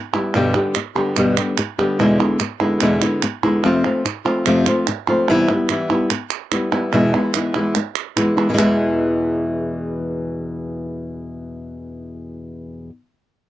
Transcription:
0.13 0.34 G3 soft
0.13 0.34 B3 medium
0.13 0.33 E4 medium
0.34 0.54 G2 loud
0.34 0.54 B2 loud
0.34 0.54 D3 medium
0.34 0.55 G3 loud
0.34 0.54 B3 medium
0.34 0.54 G4 loud
0.55 0.75 D3 soft
0.55 0.75 G3 medium
0.55 0.75 B3 medium
0.55 0.75 G4 medium
0.75 muted nylon-string guitar stroke medium
0.75 clap medium
0.95 1.16 D3 medium
0.95 1.16 G3 medium
0.95 1.16 B3 medium
0.95 1.16 G4 medium
1.16 1.36 G2 medium
1.16 1.37 B2 medium
1.16 1.37 D3 medium
1.16 1.37 G3 medium
1.16 1.37 B3 medium
1.16 1.36 G4 medium
1.16 clap medium
1.37 1.57 D3 soft
1.37 1.58 G3 soft
1.37 1.57 B3 medium
1.37 1.57 G4 medium
1.37 clap medium
1.58 muted nylon-string guitar stroke medium
1.58 clap loud
1.79 1.99 D3 soft
1.79 1.99 G3 medium
1.79 1.99 B3 medium
1.79 1.98 G4 medium
1.99 2.19 E2 medium
1.99 2.19 B2 medium
1.99 2.19 D3 medium
1.99 2.20 G#3 loud
1.99 2.19 B3 loud
1.99 2.18 E4 loud
2.19 2.39 D3 medium
2.19 2.40 G#3 medium
2.19 2.40 B3 medium
2.19 2.39 E4 medium
2.40 muted nylon-string guitar stroke medium
2.40 clap medium
2.61 2.81 D3 medium
2.61 2.81 G#3 medium
2.61 2.81 B3 medium
2.61 2.81 E4 medium
2.80 3.01 E2 medium
2.80 3.01 B2 medium
2.80 3.02 D3 medium
2.80 3.02 G#3 medium
2.80 3.02 B3 loud
2.80 3.01 E4 loud
2.80 clap medium
3.02 3.22 D3 medium
3.02 3.23 G#3 soft
3.02 3.22 B3 medium
3.02 3.22 E4 medium
3.02 clap medium
3.22 muted nylon-string guitar stroke medium
3.22 clap medium
3.43 3.64 D3 soft
3.43 3.64 G#3 medium
3.43 3.64 B3 medium
3.43 3.63 E4 medium
3.43 clap medium
3.64 3.84 F2 medium
3.64 3.84 C3 medium
3.64 3.84 F3 loud
3.64 3.84 A3 medium
3.64 3.84 C4 loud
3.64 3.83 F4 loud
3.84 4.04 F3 soft
3.84 4.04 A3 soft
3.84 4.05 C4 medium
3.84 4.04 F4 medium
4.05 muted nylon-string guitar stroke medium
4.05 clap medium
4.25 4.46 F3 medium
4.25 4.46 A3 medium
4.25 4.46 C4 medium
4.25 4.45 F4 medium
4.46 4.66 F2 medium
4.46 4.66 C3 medium
4.46 4.66 F3 medium
4.46 4.67 A3 loud
4.46 4.67 C4 medium
4.46 4.66 F4 loud
4.46 clap loud
4.66 4.87 F3 soft
4.66 4.88 A3 medium
4.66 4.87 C4 soft
4.66 4.87 F4 medium
4.66 clap medium
4.87 muted nylon-string guitar stroke medium
4.87 clap medium
5.08 5.29 F3 medium
5.08 5.29 A3 medium
5.08 5.29 C4 medium
5.08 5.28 F4 medium
5.29 5.49 C3 medium
5.29 5.49 E3 loud
5.29 5.49 G3 loud
5.29 5.50 B3 loud
5.29 5.49 E4 loud
5.50 5.69 G3 medium
5.50 5.70 B3 medium
5.50 5.70 E4 medium
5.69 5.90 E3 medium
5.69 5.90 G3 medium
5.69 5.90 B3 medium
5.69 5.89 E4 medium
5.69 clap medium
5.90 6.10 G3 medium
5.90 6.10 B3 medium
5.90 6.10 E4 medium
6.10 muted nylon-string guitar stroke medium
6.10 clap medium
6.30 clap medium
6.52 6.73 G3 medium
6.52 6.72 B3 medium
6.52 6.71 E4 medium
6.52 clap medium
6.72 6.93 G3 medium
6.72 6.93 B3 medium
6.72 6.92 E4 medium
6.93 7.13 E2 medium
6.93 7.13 B2 loud
6.93 7.13 E3 loud
6.93 7.14 G#3 loud
6.93 7.14 B3 medium
6.93 7.13 E4 loud
7.14 7.33 E3 medium
7.14 7.34 G#3 medium
7.14 7.34 B3 medium
7.14 7.34 E4 medium
7.34 7.54 E3 medium
7.34 7.55 G#3 medium
7.34 7.55 B3 medium
7.34 7.54 E4 medium
7.34 clap medium
7.55 7.75 E3 medium
7.55 7.75 G#3 soft
7.55 7.76 B3 medium
7.55 7.75 E4 medium
7.75 muted nylon-string guitar stroke medium
7.75 clap medium
7.95 clap medium
8.17 8.38 E3 medium
8.17 8.37 G#3 medium
8.17 8.36 B3 medium
8.17 8.36 E4 medium
8.17 clap medium
8.37 8.48 E3 medium
8.37 8.48 G#3 medium
8.37 8.49 B3 medium
8.37 8.49 E4 medium
8.49 8.52 B2 medium
8.49 8.53 E3 medium
8.49 8.53 G#3 medium
8.49 8.53 B3 medium
8.49 8.53 E4 medium
8.53 8.57 B2 medium
8.53 8.57 E3 medium
8.53 8.57 G#3 medium
8.53 8.57 B3 medium
8.53 8.58 E4 medium
8.58 12.89 E2 medium
8.58 12.89 B2 medium
8.58 12.89 E3 loud
8.58 12.90 G#3 loud
8.58 12.90 B3 loud
8.58 12.90 E4 loud
8.58 clap loud

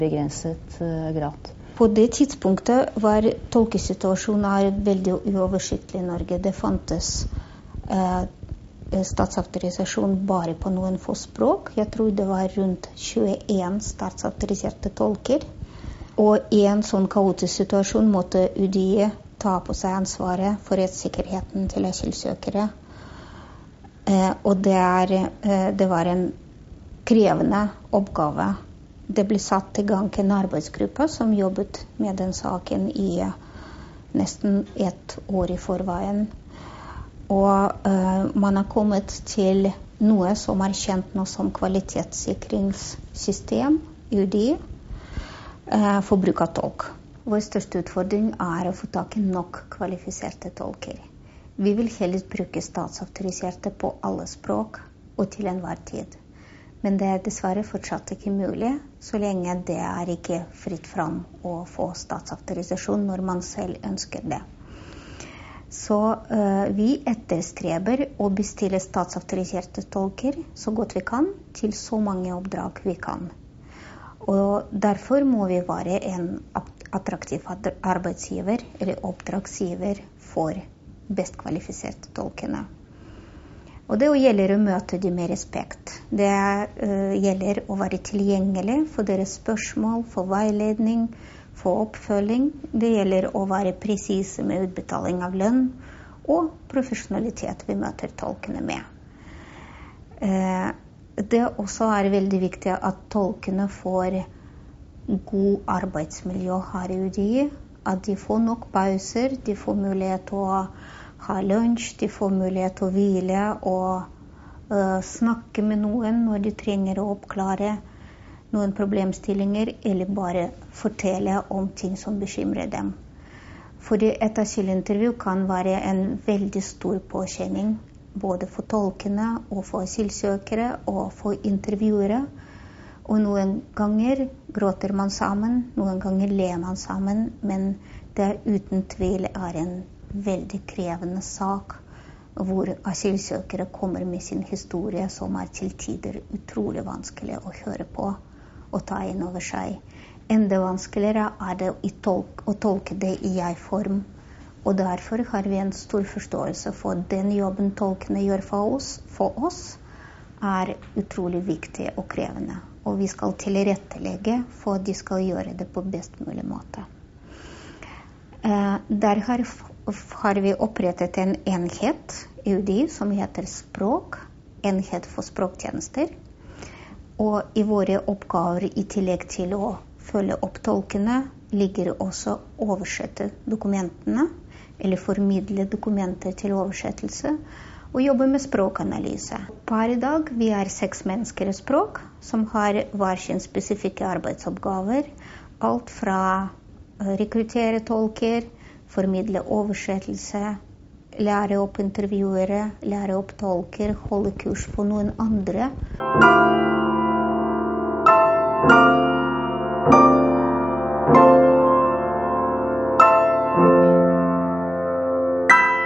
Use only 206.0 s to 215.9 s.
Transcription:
206.00 206.12 D2 soft
206.00 206.13 A3 soft
206.00 206.14 E4 soft
206.00 206.15 F4 soft
206.00 206.15 G4 soft
206.00 206.17 G5 medium
206.00 206.17 C6 medium
206.00 206.17 E6 medium
206.00 206.20 G6 medium
206.14 208.61 D2 soft
206.14 208.62 A3 soft
206.14 208.63 E4 soft
206.20 208.64 F4 soft
206.20 208.64 G4 soft
206.20 208.03 F5 medium
206.20 208.03 B5 medium
206.20 208.03 D6 medium
206.20 208.07 F6 medium
208.06 208.65 E5 medium
208.06 208.65 A5 medium
208.06 208.65 C6 medium
208.06 208.68 E6 medium
208.63 209.84 D2 soft
208.63 209.84 A#3 soft
208.63 209.87 C4 soft
208.67 209.88 F4 soft
208.67 209.89 A4 soft
208.67 209.90 A#5 medium
208.67 209.93 F6 medium
208.72 209.90 F5 medium
208.72 209.90 D6 medium
209.85 211.05 D2 soft
209.85 211.07 A#3 soft
209.85 211.09 C4 soft
209.90 211.11 F4 soft
209.90 211.11 A4 soft
209.90 211.12 D5 medium
209.90 211.12 G5 medium
209.90 211.12 A#5 medium
209.90 211.15 D6 medium
211.07 213.53 D2 soft
211.07 213.54 A#3 soft
211.07 213.55 C4 soft
211.12 213.56 F4 soft
211.12 213.56 A4 soft
211.12 212.35 C5 medium
211.12 212.35 F5 medium
211.12 212.35 A5 medium
211.12 212.38 C6 medium
213.00 215.47 E5 medium
213.00 215.47 A5 medium
213.00 215.47 C6 medium
213.00 215.49 E6 medium
213.54 215.85 F2 soft
213.54 215.85 F3 soft
213.54 215.85 C4 soft
213.60 215.85 F4 soft
213.60 215.85 A4 soft
215.50 215.85 B5 medium
215.50 215.85 E6 medium
215.50 215.85 G6 medium
215.50 215.85 B6 loud

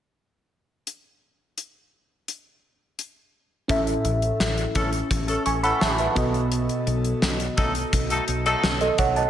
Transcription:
0.87 closed hi-hat medium
1.58 closed hi-hat medium
2.28 closed hi-hat medium
2.99 closed hi-hat soft
3.68 3.95 A1 medium
3.68 4.71 A2 medium
3.68 6.12 C#4 medium
3.68 6.12 E4 medium
3.68 6.13 A4 medium
3.68 5.43 E5 medium
3.68 kick medium
3.68 closed hi-hat medium
3.87 closed hi-hat soft
4.04 4.30 A1 medium
4.04 closed hi-hat medium
4.22 closed hi-hat soft
4.40 4.65 A1 medium
4.40 snare medium
4.58 closed hi-hat soft
4.75 5.01 A1 medium
4.75 4.90 E3 medium
4.75 4.90 A3 medium
4.75 4.90 C#4 medium
4.75 4.90 A4 medium
4.75 kick medium
4.75 closed hi-hat medium
4.93 closed hi-hat medium
5.11 5.36 A1 medium
5.11 kick medium
5.11 closed hi-hat medium
5.28 5.43 E3 medium
5.28 5.43 A3 medium
5.28 5.43 C#4 medium
5.28 5.43 A4 medium
5.28 closed hi-hat medium
5.46 5.71 A1 medium
5.46 5.63 G#5 soft
5.46 5.63 C#6 medium
5.46 closed hi-hat medium
5.63 6.08 E3 medium
5.63 6.08 A3 medium
5.63 6.08 C#4 medium
5.63 6.08 A4 medium
5.63 5.80 F#5 medium
5.63 5.80 B5 medium
5.63 closed hi-hat soft
5.81 6.07 A1 medium
5.81 5.98 E5 soft
5.81 5.98 A5 medium
5.81 snare loud
5.98 6.33 B4 soft
5.98 6.32 E5 medium
5.98 closed hi-hat soft
6.15 6.67 B1 medium
6.15 7.18 B2 medium
6.15 8.24 B3 medium
6.15 8.24 F#4 medium
6.15 8.24 A4 medium
6.15 8.25 D#5 medium
6.15 kick loud
6.15 closed hi-hat medium
6.34 closed hi-hat soft
6.52 closed hi-hat medium
6.69 closed hi-hat soft
6.87 7.12 B1 medium
6.87 closed hi-hat medium
7.05 closed hi-hat soft
7.22 7.48 B1 medium
7.22 snare loud
7.40 closed hi-hat soft
7.57 7.83 B1 medium
7.57 7.72 F#3 medium
7.57 7.72 A3 medium
7.57 7.72 D#4 medium
7.57 7.72 A4 medium
7.57 kick medium
7.57 closed hi-hat medium
7.75 closed hi-hat medium
7.93 8.18 B1 medium
7.93 kick medium
7.93 closed hi-hat medium
8.10 8.25 F#3 medium
8.10 8.25 A3 medium
8.10 8.25 D#4 medium
8.10 8.25 A4 medium
8.10 closed hi-hat medium
8.28 8.54 B1 medium
8.28 closed hi-hat medium
8.45 8.68 F#3 medium
8.45 8.68 A3 medium
8.45 8.68 D#4 medium
8.45 8.68 A4 loud
8.45 closed hi-hat soft
8.63 8.89 B1 medium
8.63 snare loud
8.81 8.98 A4 soft
8.81 8.98 D#5 medium
8.81 closed hi-hat soft
8.98 9.24 B1 medium
8.98 9.16 C#5 medium
8.98 9.15 F#5 medium
8.98 kick medium
8.98 closed hi-hat medium
9.16 9.30 D#5 medium
9.16 9.30 A5 medium
9.16 closed hi-hat soft

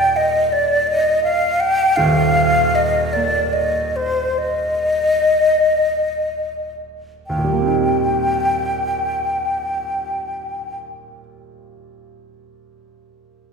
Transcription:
0.00 1.95 D#1 medium
0.00 1.95 D#2 medium
0.00 4.13 A#2 medium
0.00 0.18 G5 loud
0.16 0.54 D#5 loud
0.52 0.89 D5 loud
0.87 1.23 D#5 loud
1.24 1.62 F5 loud
1.60 1.98 G5 loud
1.96 7.23 D#1 medium
1.96 7.24 D#2 medium
1.96 2.77 F5 loud
2.75 3.15 D#5 loud
3.13 7.28 A#3 medium
3.13 3.55 D5 loud
3.53 3.98 D#5 loud
3.96 4.40 C5 loud
4.38 6.75 D#5 loud
7.27 10.82 D#2 medium
7.27 10.79 G5 medium
7.37 10.89 A#2 medium
7.44 10.97 G3 medium
7.52 11.05 A#3 medium
7.60 11.12 C4 medium
7.67 11.19 D#4 medium

